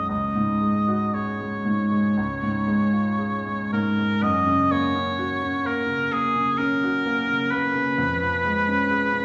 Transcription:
Already playing: grand piano B1 F#2 G#3 D#4 G#4
0.09 grand piano C#2, oboe D#5
0.35 grand piano G#2
0.61 grand piano G#3
0.88 grand piano F#4
1.14 grand piano G#4, oboe C#5
1.41 grand piano G#3
1.65 grand piano G#2
1.92 grand piano G#3
2.17 grand piano C#2
2.42 grand piano G#2
2.68 grand piano G#3
2.93 grand piano F4
3.19 grand piano G#4
3.45 grand piano G#3
3.73 grand piano G#2, oboe A#4
3.98 grand piano G#3
4.22 grand piano F#2, oboe D#5
4.47 grand piano C#3
4.71 grand piano A#3, oboe C#5
4.95 grand piano C#4
5.19 grand piano F#4
5.42 grand piano C#4
5.64 grand piano A#3, oboe A#4
5.87 grand piano C#3
6.11 grand piano A#3, oboe G#4
6.35 grand piano C#3
6.58 grand piano C#4, oboe A#4
6.84 grand piano F#4
7.06 grand piano A#3
7.29 grand piano C#3
7.51 grand piano A#3, oboe B4
7.75 grand piano C#3
7.98 grand piano F2
8.22 grand piano F3
8.45 grand piano G#3
8.68 grand piano C#4
8.91 grand piano G#4
9.13 grand piano C#4

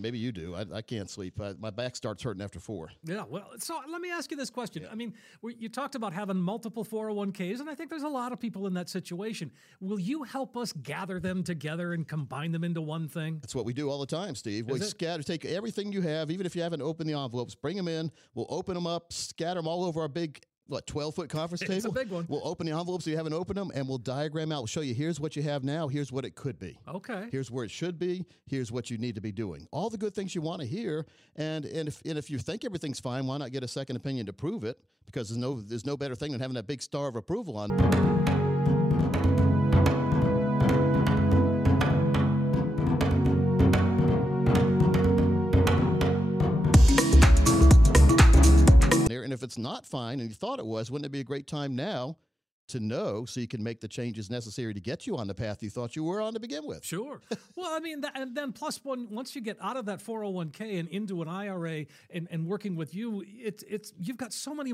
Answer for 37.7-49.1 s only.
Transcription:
Already playing: analog synth pad C#3 F#3 A#3 G#4 A#4
37.78 djembe tone, high conga, low conga
37.92 djembe slap, muted conga
38.03 high conga
38.27 djembe slap, muted conga
38.66 muted conga, high conga
38.91 high conga
38.99 analog synth pad G#3 B3 E4 B4, muted conga, high conga
39.14 djembe slap
39.24 djembe tone
39.38 muted conga, djembe tone, high conga
39.72 djembe tone, high conga, low conga
39.86 djembe slap, muted conga
40.12 high conga
40.22 muted conga, low conga
40.60 muted conga, low conga
40.69 djembe slap
40.94 muted conga, high conga
41.07 djembe slap
41.17 djembe tone
41.31 muted conga, djembe tone, high conga
41.65 djembe tone, high conga, low conga
41.80 muted conga, djembe slap
41.90 high conga
42.14 djembe slap, muted conga
42.53 muted conga, high conga
42.78 high conga
42.86 analog synth pad F#3 A#3 F#4 A#4, muted conga, high conga
43.01 djembe slap
43.11 djembe tone
43.25 muted conga, high conga, djembe tone
43.59 high conga, djembe tone, low conga
43.73 djembe slap, muted conga
43.98 high conga
44.08 muted conga, low conga
44.46 muted conga, low conga
44.55 djembe slap
44.80 muted conga, high conga
44.94 djembe slap
45.04 djembe tone
45.18 muted conga, djembe tone, high conga
45.53 djembe tone, high conga, low conga
45.67 djembe slap, muted conga
45.78 high conga
46.01 djembe slap, muted conga
46.40 muted conga, high conga
46.64 high conga
46.74 fm bass C#2, analog synth pad C#3 E3 G#3 B3 E4, kick, closed hi-hat, crash, muted conga, high conga, maracas
46.88 marimba C#4, closed hi-hat, maracas
46.98 marimba E4, cross-stick, open hi-hat, muted conga, maracas
47.12 fm bass C#2, closed hi-hat, high conga, maracas
47.22 marimba C#5, kick, clap, closed hi-hat, muted conga, maracas
47.36 closed hi-hat, maracas
47.46 marimba E4, open hi-hat, muted conga, high conga, low conga, maracas
47.61 fm bass C#2, marimba E4, maracas
47.71 kick, closed hi-hat, maracas
47.85 closed hi-hat, muted conga, high conga, maracas
47.95 fm bass C#2, cross-stick, open hi-hat, low conga, maracas
48.09 marimba E4, closed hi-hat, muted conga, maracas
48.19 kick, clap, closed hi-hat, maracas
48.33 fm bass C#2, marimba C#4, closed hi-hat, muted conga, low conga, maracas
48.43 marimba E4, open hi-hat, maracas
48.57 maracas
48.67 fm bass C#2, analog synth pad F#4, marimba C#5, kick, closed hi-hat, muted conga, high conga, maracas
48.82 clap, closed hi-hat, maracas
48.91 marimba E4, cross-stick, open hi-hat, muted conga, maracas

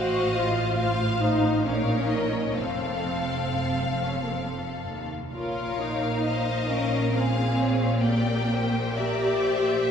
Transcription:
Already playing: double bass section A1, cello section A2, viola section F#4, violin section C5 D#5 F5
0.36 viola section F4
0.78 violin section C5 F5
1.21 viola section D#4, violin section C5
1.65 double bass section A#1, cello section A#2, viola section C#4, violin section A#4 C#5 F5
1.73 viola section D#4
1.82 viola section C#4
1.90 viola section D#4
1.97 viola section C#4
2.06 viola section D#4
2.10 violin section D#5
2.15 viola section C#4
2.23 viola section D#4
2.31 viola section C#4
2.56 double bass section F1, cello section F2, viola section C4, violin section A4 F5
3.47 cello section F#2
3.95 cello section F2
4.03 viola section C#4
4.14 viola section C4
4.23 viola section A#3
4.32 viola section C4
4.87 cello section D#2
5.33 double bass section A#1, cello section A#2, viola section F4, violin section A#4 C#5 F5
5.79 viola section D#4
6.25 violin section C5 D#5
6.69 viola section C#4, violin section A#4
7.13 viola section C4, violin section G#4 F5
7.57 violin section C#5
8.01 viola section A#3, violin section G4 D5 G5
8.49 violin section C5
8.96 viola section G4, violin section A#4 D5 E5
9.40 violin section C5
9.81 violin section E5

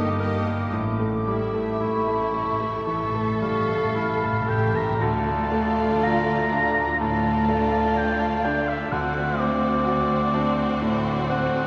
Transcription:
Already playing: double bass section G1, cello section G2, grand piano G2 A3 A#3 D#4, viola section A#3, violin section G4 D#5, flute section D6
0.20 viola section A#3, violin section G4 D#5, grand piano A#4
0.46 grand piano A#3
0.72 double bass section A1, cello section A2, grand piano A2, timpani A2, flute section D6
0.81 timpani A2
0.89 timpani A2
0.97 timpani A2, grand piano A3
1.14 timpani A2
1.22 timpani A2, violin section E4
1.27 timpani A2, grand piano G3, viola section A3, violin section E5
1.39 timpani A2
1.47 timpani A2
1.54 timpani A2, grand piano A3
1.71 timpani A2
1.80 double bass section A1, timpani A2, cello section A2, grand piano E4, violin section E4, flute section C#6
1.96 timpani A2
2.04 timpani A2, grand piano A3
2.12 timpani A2
2.34 timpani A2, viola section A3, grand piano A4, violin section E5
2.45 timpani A2
2.53 timpani A2
2.61 grand piano A3
2.69 timpani A2
2.78 timpani A2
2.86 double bass section A1, timpani A2, cello section A2, grand piano E3, violin section A4
2.94 timpani A2
3.03 timpani A2
3.11 timpani A2, grand piano A3
3.19 timpani A2
3.28 timpani A2
3.41 grand piano G3, viola section A3, violin section E5, oboe F5
3.51 timpani A2
3.60 timpani A2
3.68 timpani A2, grand piano A3
3.76 timpani A2
3.84 timpani A2
3.92 double bass section A1, timpani A2, cello section A2, grand piano E4
4.08 timpani A2
4.16 timpani A2
4.22 timpani A2, grand piano A3
4.33 timpani A2
4.41 timpani A2
4.48 timpani A2, viola section A3, violin section G4 E5, grand piano A4, oboe G5
4.58 timpani A2
4.66 timpani A2
4.74 timpani A2, grand piano A3, oboe A#5
4.82 timpani A2
4.90 timpani A2
5.01 double bass section D2, grand piano D2, cello section D2, viola section A3, violin section F4 D5, oboe A5
5.52 grand piano A3
6.03 grand piano F4, oboe A#5
6.52 grand piano D4
7.00 grand piano A2, viola section A3, violin section F4 D5, oboe A5
7.48 grand piano A3
7.96 grand piano F4, oboe G5
8.20 oboe A5
8.43 grand piano D4, oboe G5
8.68 oboe E5
8.91 double bass section D2, cello section D2, grand piano D2, timpani D3, viola section C4, violin section F#4 D5, oboe F#5
9.39 grand piano C4, oboe D5
9.86 grand piano F#4
10.34 grand piano D4
10.81 grand piano A2
11.29 grand piano C4, oboe F#5

